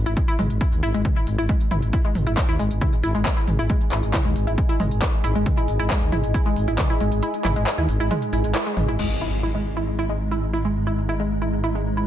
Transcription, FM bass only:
0.06 0.15 G#1 medium
0.39 0.48 G#1 medium
0.50 0.59 G#1 medium
0.72 0.81 D#2 medium
0.83 0.93 G#1 medium
0.94 1.03 G#1 medium
1.27 1.37 G#1 medium
1.38 1.47 G#1 medium
1.71 1.81 G#1 medium
1.82 1.92 G#1 medium
2.15 2.25 G#1 medium
2.27 2.36 G#1 medium
2.49 2.58 D#2 medium
2.59 2.69 G#1 loud
2.71 2.80 G#1 medium
3.03 3.13 G#1 medium
3.15 3.24 G#1 medium
3.48 3.57 G#1 medium
3.59 3.68 G#1 medium
3.92 4.01 G#1 medium
4.03 4.12 G#1 medium
4.25 4.34 D#2 medium
4.36 4.45 G#1 medium
4.47 4.56 G#1 medium
4.80 4.90 G#1 medium
4.91 5.00 G#1 medium
5.24 5.34 G#1 medium
5.35 5.45 G#1 medium
5.68 5.78 G#1 medium
5.79 5.89 G#1 medium
6.02 6.11 D#2 medium
6.12 6.22 G#1 medium
6.24 6.33 G#1 medium
6.56 6.66 G#1 medium
6.68 6.77 G#1 medium
7.00 7.10 G#1 medium
7.12 7.21 G#1 medium
7.45 7.54 G#1 loud
7.56 7.65 G#1 medium
7.78 7.87 D#2 medium
7.89 7.98 G#1 medium
8.00 8.09 G#1 medium
8.33 8.42 G#1 medium
8.44 8.53 G#1 medium
8.77 8.87 G#1 medium
8.88 8.97 G#1 medium
8.99 12.07 G#1 medium

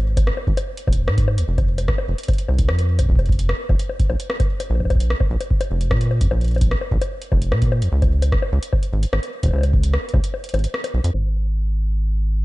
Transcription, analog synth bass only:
0.00 0.31 G#1 medium
0.47 0.54 G#1 loud
0.87 1.09 D#1 loud
1.08 1.39 G#2 medium
1.38 1.44 D#2 medium
1.48 1.92 F1 loud
2.08 2.15 F1 loud
2.49 2.70 C2 loud
2.69 3.00 F2 medium
2.99 3.05 C2 medium
3.09 3.53 F1 loud
3.69 3.76 F1 loud
4.10 4.16 A#1 medium
4.70 5.15 A#1 medium
5.30 5.37 A#1 loud
5.71 5.92 F1 medium
5.91 6.22 A#2 medium
6.21 6.27 F2 medium
6.31 6.76 A#1 loud
6.91 6.98 A#1 loud
7.32 7.53 F1 loud
7.52 7.84 A#2 medium
7.82 7.89 F2 medium
7.92 8.37 C#2 medium
8.52 8.59 C#2 loud
8.93 9.06 G#1 loud
9.13 9.19 G#1 medium
9.43 9.50 G#1 medium
9.53 9.98 C#2 loud
10.14 10.20 C#2 loud
10.54 10.67 G#1 loud
10.94 11.01 B1 loud
11.04 11.11 F2 loud
11.14 12.45 G#1 medium

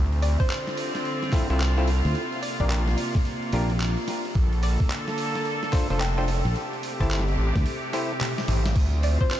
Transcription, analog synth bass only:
0.00 0.37 D2 loud
1.50 2.02 C2 loud
2.60 2.96 A#1 loud
4.35 4.77 A#1 medium
5.90 6.43 F1 loud
7.00 7.36 G1 loud
7.38 7.53 A1 loud
8.48 8.74 A1 loud
8.76 9.18 D2 loud

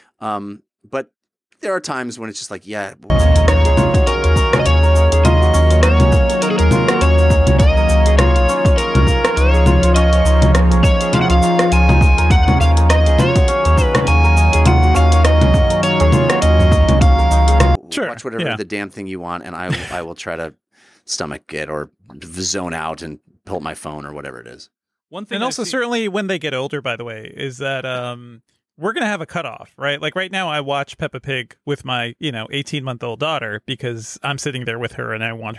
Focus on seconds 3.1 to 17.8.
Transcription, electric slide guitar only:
3.10 3.48 D#5 loud
3.49 4.09 C#5 loud
4.07 4.56 A#4 loud
4.59 4.66 D#5 medium
4.66 5.26 C#5 medium
5.25 5.83 D#5 loud
5.83 6.44 C#5 loud
6.42 6.50 A#4 loud
6.51 6.58 G#4 medium
6.58 7.02 A#4 loud
7.02 7.56 C#5 loud
7.59 8.18 D#5 loud
8.18 8.79 C#5 medium
8.77 9.38 A#4 medium
9.36 9.95 C#5 medium
9.95 10.50 D#5 loud
10.84 11.14 C#5 medium
11.14 11.21 F5 loud
11.21 11.29 F#5 medium
11.30 11.74 F5 loud
11.72 12.33 G#5 loud
12.31 12.60 F#5 loud
12.61 12.69 F5 loud
12.90 13.20 D#5 loud
13.20 13.85 C#5 medium
13.85 14.10 B4 medium
14.08 14.67 G#5 loud
14.67 14.96 F#5 loud
14.97 15.25 F5 loud
15.25 15.83 D#5 medium
15.84 16.38 C#5 medium
16.42 17.01 D#5 medium
17.02 17.60 F5 loud
17.61 17.75 F5 medium

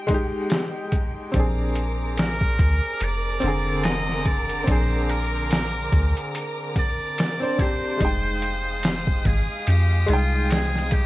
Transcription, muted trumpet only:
2.19 3.05 A#4 loud
3.03 3.85 D5 loud
3.84 4.28 D#5 loud
4.26 4.68 D5 loud
4.70 5.11 C5 loud
5.10 6.34 A#4 loud
6.79 7.62 D5 loud
7.61 9.28 C5 loud
9.27 9.70 G#4 medium
9.68 10.11 G4 medium
10.10 10.54 F4 medium
10.52 10.95 G#4 loud
10.93 11.06 G4 medium

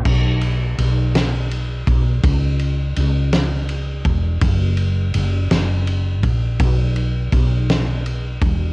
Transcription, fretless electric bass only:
0.05 0.74 B1 loud
0.78 1.83 B1 medium
1.87 2.21 B1 medium
2.23 2.92 C#2 loud
2.97 4.01 C#2 medium
4.05 4.39 E1 medium
4.41 5.10 F#1 loud
5.14 5.48 F#1 medium
5.51 6.23 F#1 medium
6.23 6.58 A#1 medium
6.60 7.28 B1 loud
7.32 8.37 B1 medium
8.41 8.72 E1 medium

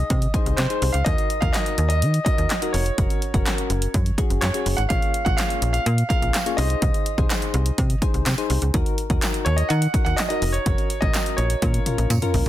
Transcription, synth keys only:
0.34 0.56 D#4 medium
0.34 0.56 G#4 medium
0.34 0.56 C5 loud
0.70 0.92 D#4 medium
0.70 0.92 G#4 medium
0.70 0.92 C5 medium
1.06 1.28 D#4 medium
1.06 1.28 F#4 medium
1.06 1.28 A#4 medium
1.42 1.93 D#4 medium
1.42 1.93 F#4 medium
1.42 1.93 A#4 medium
2.26 2.48 D#4 medium
2.26 2.48 F#4 medium
2.26 2.48 A#4 medium
2.62 2.84 D#4 medium
2.62 2.84 F#4 medium
2.62 2.84 A#4 medium
2.98 3.20 C#4 medium
2.98 3.20 F#4 medium
2.98 3.20 A#4 medium
3.34 3.85 C#4 medium
3.34 3.85 F#4 medium
3.34 3.85 A#4 loud
4.18 4.40 C#4 medium
4.18 4.40 F#4 medium
4.18 4.40 G#4 loud
4.54 4.76 C#4 medium
4.54 4.76 F#4 medium
4.54 4.76 G#4 medium
4.90 5.12 A#3 medium
4.90 5.12 C#4 medium
4.90 5.12 F4 medium
4.90 5.12 G#4 medium
4.90 5.12 C#5 medium
5.26 5.77 A#3 medium
5.26 5.77 C#4 medium
5.26 5.77 F4 medium
5.26 5.77 G#4 medium
5.26 5.77 C#5 medium
6.10 6.32 A#3 medium
6.10 6.32 C#4 medium
6.10 6.32 F4 medium
6.10 6.32 G#4 medium
6.10 6.32 A#4 medium
6.46 6.58 A#3 medium
6.46 6.58 C#4 medium
6.46 6.58 F4 medium
6.46 6.57 G#4 medium
6.46 6.58 C#5 medium
6.58 7.06 D#4 medium
6.58 7.06 G#4 medium
6.58 7.06 C5 medium
7.18 7.69 D#4 medium
7.18 7.69 G#4 medium
7.18 7.69 C5 loud
8.02 8.24 D#4 medium
8.02 8.24 G#4 medium
8.02 8.24 C5 loud
8.38 8.60 D#4 loud
8.38 8.60 G#4 medium
8.38 8.60 C5 loud
8.74 8.96 D#4 loud
8.74 8.96 F#4 medium
8.74 8.96 A#4 loud
9.10 9.61 D#4 medium
9.10 9.61 F#4 medium
9.10 9.61 A#4 medium
9.94 10.16 D#4 medium
9.94 10.16 F#4 medium
9.94 10.16 A#4 medium
10.30 10.52 D#4 medium
10.30 10.52 F#4 medium
10.30 10.52 A#4 medium
10.66 10.88 C#4 medium
10.66 10.88 F#4 medium
10.66 10.88 A#4 medium
11.02 11.53 C#4 medium
11.02 11.53 F#4 medium
11.02 11.53 A#4 medium
11.62 11.81 C#4 medium
11.62 11.81 F4 medium
11.62 11.81 A#4 medium
11.86 12.08 C#4 medium
11.86 12.08 F4 medium
11.86 12.08 A#4 medium
12.22 12.44 C#4 medium
12.22 12.44 F4 medium
12.22 12.44 A#4 loud

